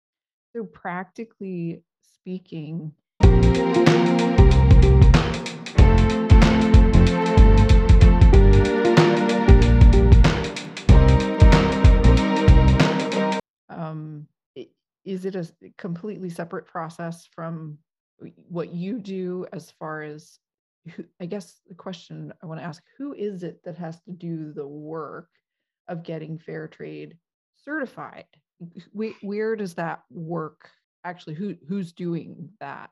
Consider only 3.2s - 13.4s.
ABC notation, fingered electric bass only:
X:1
M:4/4
L:1/16
Q:"Swing 16ths" 1/4=94
K:Gm
V:1 name="Fingered electric bass" clef=bass
B,,,2 z4 z C,,4- C,, z4 | F,,,2 z4 z F,,, z2 G,,,2 z4 | G,,,2 z4 z B,,,4- B,,, z4 | C,,2 z4 z B,,, z2 C,,2 z4 |]